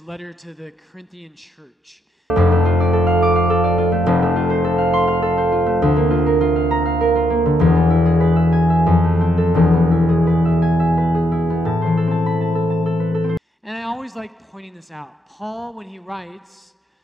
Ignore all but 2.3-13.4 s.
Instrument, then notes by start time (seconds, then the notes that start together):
harp
Already playing: A3 F4 A4 D5 F5 D6
2.36 F1 F2
2.52 A3
2.65 F4
2.80 D5
2.93 A4
3.07 F5
3.22 D6
3.36 F5
3.50 A4
3.64 D5
3.78 F4
3.92 A3
4.06 F1 F2
4.22 A3
4.36 F4
4.50 C5
4.64 A4
4.78 F5
4.93 C6
5.07 F5
5.22 A4
5.37 C5
5.52 F4
5.66 A3
5.82 D2
5.96 A#3
6.11 F4
6.26 A#4
6.41 F4
6.56 F5
6.71 A#5
6.86 F5
7.01 A#4
7.15 F4
7.30 A#3
7.46 D3
7.60 E1 E2
7.75 B3
7.90 E4
8.06 G#4
8.20 B4
8.36 E5
8.52 G#5
8.70 E5
8.86 F2
9.04 A3
9.21 C4
9.38 A4
9.55 E1 E2
9.73 B3
9.91 E4
10.09 G#4
10.27 B4
10.45 E5
10.62 G#5
10.80 E5
10.98 B4
11.15 G#4
11.32 E4
11.50 B3
11.65 A2 A5
11.82 C5
11.86 E3
11.97 A4
12.07 C4 A5
12.26 B5
12.41 A5
12.55 A4
12.70 A5
12.86 A4
13.00 B4
13.14 A4
13.24 C4
13.29 C5